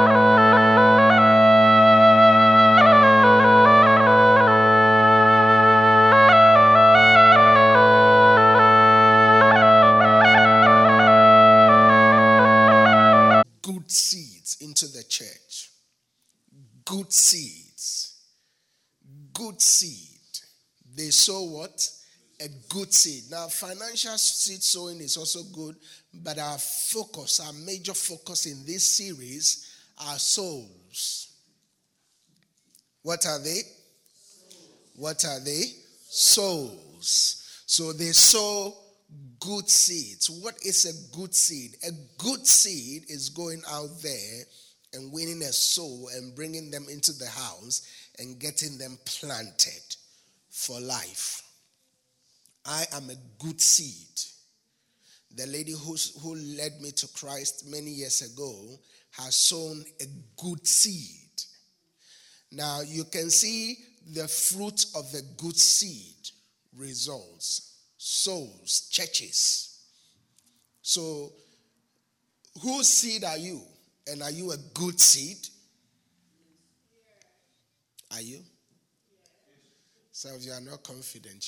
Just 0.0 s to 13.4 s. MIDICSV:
0, 0, Header, 1, 2, 480
1, 0, Start_track
1, 0, Key_signature, 3, "major"
1, 0, Tempo, 821918
1, 690, Time_signature, 2, 2, 24, 8
1, 7846, End_track
2, 0, Start_track
2, 0, Title_t, "Bagpipes"
2, 0, Program_c, 0, 109
2, 0, Note_on_c, 0, 45, 89
2, 0, Note_on_c, 0, 57, 89
2, 39, Note_on_c, 0, 76, 61
2, 60, Note_off_c, 0, 76, 0
2, 60, Note_on_c, 0, 73, 61
2, 90, Note_off_c, 0, 73, 0
2, 90, Note_on_c, 0, 71, 79
2, 218, Note_off_c, 0, 71, 0
2, 218, Note_on_c, 0, 69, 101
2, 306, Note_on_c, 0, 71, 88
2, 307, Note_off_c, 0, 69, 0
2, 332, Note_off_c, 0, 71, 0
2, 332, Note_on_c, 0, 69, 88
2, 449, Note_off_c, 0, 69, 0
2, 449, Note_on_c, 0, 71, 88
2, 575, Note_off_c, 0, 71, 0
2, 575, Note_on_c, 0, 73, 78
2, 643, Note_off_c, 0, 73, 0
2, 643, Note_on_c, 0, 78, 73
2, 691, Note_off_c, 0, 78, 0
2, 691, Note_on_c, 0, 76, 105
2, 1624, Note_off_c, 0, 76, 0
2, 1624, Note_on_c, 0, 78, 107
2, 1644, Note_off_c, 0, 78, 0
2, 1644, Note_on_c, 0, 74, 107
2, 1675, Note_off_c, 0, 74, 0
2, 1675, Note_on_c, 0, 76, 96
2, 1710, Note_off_c, 0, 76, 0
2, 1710, Note_on_c, 0, 74, 108
2, 1771, Note_off_c, 0, 74, 0
2, 1771, Note_on_c, 0, 73, 94
2, 1892, Note_off_c, 0, 73, 0
2, 1892, Note_on_c, 0, 71, 91
2, 1988, Note_off_c, 0, 71, 0
2, 1988, Note_on_c, 0, 73, 80
2, 2013, Note_off_c, 0, 73, 0
2, 2013, Note_on_c, 0, 71, 80
2, 2136, Note_off_c, 0, 71, 0
2, 2136, Note_on_c, 0, 74, 110
2, 2238, Note_off_c, 0, 74, 0
2, 2238, Note_on_c, 0, 76, 90
2, 2257, Note_off_c, 0, 76, 0
2, 2257, Note_on_c, 0, 73, 90
2, 2317, Note_on_c, 0, 76, 64
2, 2318, Note_off_c, 0, 73, 0
2, 2338, Note_off_c, 0, 76, 0
2, 2338, Note_on_c, 0, 73, 64
2, 2378, Note_off_c, 0, 73, 0
2, 2378, Note_on_c, 0, 71, 95
2, 2552, Note_off_c, 0, 71, 0
2, 2552, Note_on_c, 0, 73, 63
2, 2575, Note_off_c, 0, 73, 0
2, 2575, Note_on_c, 0, 71, 63
2, 2612, Note_off_c, 0, 71, 0
2, 2612, Note_on_c, 0, 69, 82
2, 3575, Note_off_c, 0, 69, 0
2, 3575, Note_on_c, 0, 73, 109
2, 3672, Note_off_c, 0, 73, 0
2, 3672, Note_on_c, 0, 78, 104
2, 3694, Note_off_c, 0, 78, 0
2, 3694, Note_on_c, 0, 76, 104
2, 3829, Note_off_c, 0, 76, 0
2, 3829, Note_on_c, 0, 74, 92
2, 3944, Note_off_c, 0, 74, 0
2, 3944, Note_on_c, 0, 76, 91
2, 4058, Note_off_c, 0, 76, 0
2, 4058, Note_on_c, 0, 78, 120
2, 4180, Note_off_c, 0, 78, 0
2, 4180, Note_on_c, 0, 76, 105
2, 4275, Note_off_c, 0, 76, 0
2, 4275, Note_on_c, 0, 78, 103
2, 4298, Note_off_c, 0, 78, 0
2, 4299, Note_on_c, 0, 74, 103
2, 4412, Note_off_c, 0, 74, 0
2, 4412, Note_on_c, 0, 73, 92
2, 4529, Note_off_c, 0, 73, 0
2, 4529, Note_on_c, 0, 71, 94
2, 4889, Note_off_c, 0, 71, 0
2, 4889, Note_on_c, 0, 69, 77
2, 4992, Note_off_c, 0, 69, 0
2, 4992, Note_on_c, 0, 71, 101
2, 5017, Note_off_c, 0, 71, 0
2, 5017, Note_on_c, 0, 69, 101
2, 5498, Note_off_c, 0, 69, 0
2, 5498, Note_on_c, 0, 73, 96
2, 5558, Note_off_c, 0, 73, 0
2, 5558, Note_on_c, 0, 81, 70
2, 5584, Note_off_c, 0, 81, 0
2, 5584, Note_on_c, 0, 78, 70
2, 5620, Note_off_c, 0, 78, 0
2, 5620, Note_on_c, 0, 76, 98
2, 5740, Note_off_c, 0, 76, 0
2, 5740, Note_on_c, 0, 74, 90
2, 5845, Note_off_c, 0, 74, 0
2, 5845, Note_on_c, 0, 78, 82
2, 5870, Note_off_c, 0, 78, 0
2, 5870, Note_on_c, 0, 76, 82
2, 5964, Note_off_c, 0, 76, 0
2, 5964, Note_on_c, 0, 81, 118
2, 5983, Note_off_c, 0, 81, 0
2, 5983, Note_on_c, 0, 78, 118
2, 6041, Note_off_c, 0, 78, 0
2, 6041, Note_on_c, 0, 81, 82
2, 6060, Note_off_c, 0, 81, 0
2, 6060, Note_on_c, 0, 78, 82
2, 6105, Note_off_c, 0, 78, 0
2, 6105, Note_on_c, 0, 76, 89
2, 6206, Note_off_c, 0, 76, 0
2, 6206, Note_on_c, 0, 78, 96
2, 6229, Note_off_c, 0, 78, 0
2, 6229, Note_on_c, 0, 74, 96
2, 6337, Note_off_c, 0, 74, 0
2, 6337, Note_on_c, 0, 76, 86
2, 6358, Note_off_c, 0, 76, 0
2, 6359, Note_on_c, 0, 73, 86
2, 6420, Note_off_c, 0, 73, 0
2, 6420, Note_on_c, 0, 78, 77
2, 6469, Note_off_c, 0, 78, 0
2, 6469, Note_on_c, 0, 76, 104
2, 6827, Note_off_c, 0, 76, 0
2, 6827, Note_on_c, 0, 74, 86
2, 6945, Note_off_c, 0, 74, 0
2, 6945, Note_on_c, 0, 73, 105
2, 7078, Note_off_c, 0, 73, 0
2, 7078, Note_on_c, 0, 74, 67
2, 7114, Note_off_c, 0, 74, 0
2, 7114, Note_on_c, 0, 73, 87
2, 7239, Note_off_c, 0, 73, 0
2, 7239, Note_on_c, 0, 71, 68
2, 7274, Note_off_c, 0, 71, 0
2, 7274, Note_on_c, 0, 73, 84
2, 7408, Note_off_c, 0, 73, 0
2, 7408, Note_on_c, 0, 76, 95
2, 7428, Note_off_c, 0, 76, 0
2, 7428, Note_on_c, 0, 73, 95
2, 7510, Note_off_c, 0, 73, 0
2, 7510, Note_on_c, 0, 78, 74
2, 7554, Note_off_c, 0, 78, 0
2, 7554, Note_on_c, 0, 76, 96
2, 7670, Note_off_c, 0, 76, 0
2, 7670, Note_on_c, 0, 74, 81
2, 7773, Note_off_c, 0, 74, 0
2, 7773, Note_on_c, 0, 78, 88
2, 7793, Note_off_c, 0, 78, 0
2, 7793, Note_on_c, 0, 76, 88
2, 7846, Note_off_c, 0, 45, 0
2, 7846, Note_off_c, 0, 57, 0
2, 7846, Note_off_c, 0, 76, 0
2, 7846, End_track
0, 0, End_of_file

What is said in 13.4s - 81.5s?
good seeds into the church. Good seeds. Good seed. They sow what? A good seed. Now, financial seed sowing is also good, but our focus, our major focus in this series are souls. What are they? What are they? Souls. So they sow good seeds. What is a good seed? A good seed is going out there and winning a soul and bringing them into the house and getting them planted for life. I am a good seed. The lady who, who led me to Christ many years ago has sown a good seed. Now you can see the fruit of the good seed results, souls, churches. So, whose seed are you? And are you a good seed? Are you? Some of you are not confident.